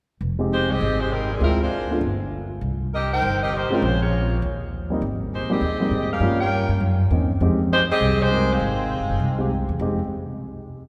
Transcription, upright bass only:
0.21 F1
0.69 C2
0.80 G#1
1.40 D2
2.01 G1
2.61 C2
3.22 G1
3.71 muted upright bass stroke
3.82 A#1
4.42 D#2
5.02 G#1
5.50 muted upright bass stroke
5.61 D#2
5.91 G#2
6.20 G2
6.69 G2
6.80 F#2
7.10 E2
7.40 F2
7.89 muted upright bass stroke
8.00 C2
8.60 G#1
9.00 G1
9.10 F#1
9.19 C2
9.69 E2
9.79 F1

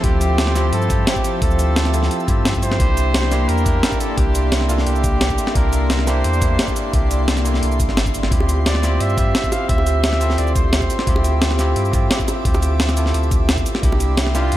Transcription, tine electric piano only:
Already playing: C4 E4 F4 G4 A4
0.02 C4 E4 F4 G4
0.55 C4 E4 F4 G4
0.88 C4 E4 F4 G4
1.40 C4 E4 F4 G4
1.93 C4 E4 F4 A4
2.26 C4 E4 F4 G4
2.78 A#3 D4 E4 G4
3.31 A#3 D4 E4 G4
3.65 A#3 D4 E4 G4
4.16 A#3 D4 E4 G4
4.68 A#3 D4 E4 A4
5.54 A#3 D4 E4 G4
6.06 A#3 D4 E4 G4
6.40 A#3 D4 E4 G4
6.92 A#3 D4 E4 G4
7.44 A#3 D4 E4 A4
8.30 C4 E4 F4 G4
8.82 C4 E4 F4 G4
9.16 C4 E4 F4 G4
9.68 C4 E4 F4 G4
10.19 C4 E4 F4 A4
11.06 C4 E4 F4 G4
11.58 C4 E4 F4 G4
11.92 C4 E4 F4 G4
12.44 C4 E4 F4 G4
12.95 C4 E4 F4 A4
13.82 A#3 D4 E4 G4
14.34 A#3 D4 E4 G4

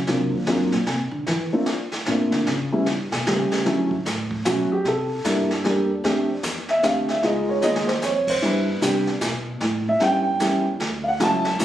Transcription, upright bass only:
0.08 C3
0.32 D#2
0.47 F#2
0.72 A#2
0.87 C3
1.11 D3
1.27 E3
2.08 A#2
2.32 D3
2.48 C#3
2.88 G2
3.12 B2
3.27 C#3
3.65 D3
4.05 A2
4.45 B2
4.70 muted upright bass stroke
4.85 C3
5.25 G2
5.64 E2
6.04 F2
6.43 E2
6.83 D2
7.22 C#2
7.62 D#2
8.01 F2
8.42 G2
8.81 C3
9.21 B2
9.61 A2
10.00 G2
10.40 E2
10.80 D2
11.20 C#2
11.59 B1

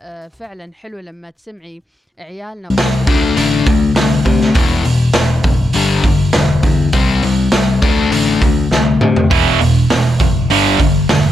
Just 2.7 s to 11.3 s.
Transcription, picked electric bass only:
2.78 C2
3.07 D2
3.37 A1
3.67 D2
3.95 C2
4.25 C3
4.55 E1
4.83 E1
5.14 E1
5.44 F#1
5.74 G1
6.03 G1
6.34 E1
6.63 E2
6.94 C2
7.23 C2
7.53 C2
7.82 D2
8.11 A1
8.41 D2
8.71 C2
9.01 C3
9.31 E1
9.60 E1
9.91 E1
10.20 F#1
10.50 G1
10.80 G1
11.09 E1

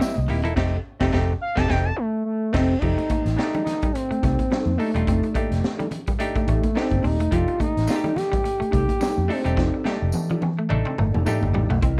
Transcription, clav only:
Already playing: A#3 C4 E4 G4
0.29 A#3 D#4 E4 G4
0.43 A#3 D#4 E4 A4
0.56 A3 C4 D#4 G4
1.00 A3 C4 D#4 G4
1.12 A3 C4 D#4 G4
1.55 A3 C4 D#4 G4
1.68 A3 C4 D#4 G4
2.53 A3 C4 D#4 G4
2.81 A3 C4 D#4 G4
3.37 G#3 D4 D#4 G4
3.44 A3
4.78 A3 D4 D#4 A4
4.94 A3 D4 D#4 F4
5.34 A3 D4 D#4 G4
6.19 A3 D4 D#4 G4
6.75 G#3 D4 D#4 G4
6.82 A3
7.31 A3 D4 D#4 G4
7.87 A3 D4 D#4 F4
7.96 G4
9.28 A3 D4 D#4 A4
9.44 A3 D4 D#4 G4
9.84 A3 D4 D#4 G4
10.69 A3 D4 D#4 A4
11.26 A3 D4 D#4 G4

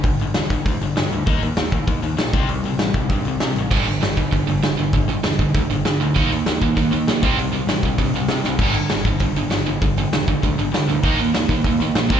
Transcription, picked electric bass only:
0.03 G1
0.20 G1
0.35 E1
0.50 G1
0.65 D2
0.80 G1
0.96 G2
1.11 D2
1.27 D#2
1.42 D#2
1.57 D#2
1.72 D#2
1.88 D#2
2.03 D#2
2.17 A#1
2.33 C2
2.49 C2
2.63 C2
2.77 A1
2.94 C2
3.09 G2
3.24 C2
3.41 C3
3.56 A1
3.71 G1
3.86 G1
4.02 G1
4.17 G1
4.32 G1
4.48 G1
4.63 G1
4.79 G1
4.93 G1
5.08 G1
5.23 E1
5.39 G1
5.55 D2
5.70 G1
5.85 G2
6.00 D2
6.16 D#2
6.31 D#2
6.46 D#2
6.62 D#2
6.77 D#2
6.90 D#2
7.06 B1
7.22 C2
7.37 C2
7.52 C2
7.66 A1
7.83 C2
7.98 G2
8.13 C2
8.28 C3
8.43 C2
8.58 G1
8.73 G1
8.90 G1
9.04 G1
9.20 G1
9.35 G1
9.50 G1
9.66 G1
9.81 G1
9.97 G1
10.13 E1
10.28 G1
10.44 D2
10.57 G1
10.73 G2
10.87 D2
11.03 D#2
11.19 D#2
11.35 D#2
11.49 D#2
11.64 D#2
11.79 D#2
11.94 A#1
12.10 C2

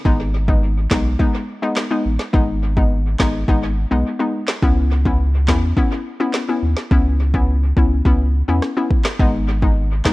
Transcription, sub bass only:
0.05 G#1
0.91 B1
2.05 A1
2.34 G#1
3.20 G#1
3.48 G#1
3.91 B1
4.63 C#2
5.48 E2
6.62 D#2
6.91 C#2
7.77 C#2
8.05 C#2
8.48 E2
9.19 G#1
10.05 B1

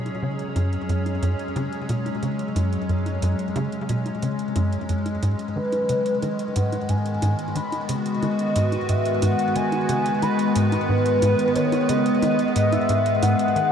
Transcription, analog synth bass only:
Already playing: B2
0.22 C#3
0.56 F#2
0.89 F#2
1.22 F#2
1.56 C#3
1.89 B2
2.23 C#3
2.56 F#2
2.89 F#2
3.22 F#2
3.56 C#3
3.89 B2
4.22 C#3
4.56 F#2
4.89 F#2
5.23 G#2
5.56 D#3
5.89 C#3
6.22 D#3
6.56 G#2
6.89 G#2
7.22 G#2
7.56 D#3
7.89 C#3
8.22 D#3
8.56 G#2
8.89 G#2
9.22 G#2
9.56 D#3
9.89 C#3
10.22 D#3
10.56 G#2
10.89 G#2
11.22 G#2
11.56 D#3
11.89 C#3
12.22 D#3
12.56 G#2
12.89 G#2
13.22 G#2
13.56 D#3

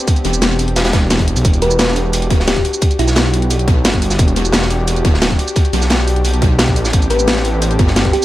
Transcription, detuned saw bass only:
0.25 E1
1.28 E1
1.36 B1
1.45 E1
2.31 D1
2.99 B1
3.85 G1
4.19 E1
5.05 D1
5.73 B1
6.42 B1
6.76 A1
6.93 A1
7.79 G1

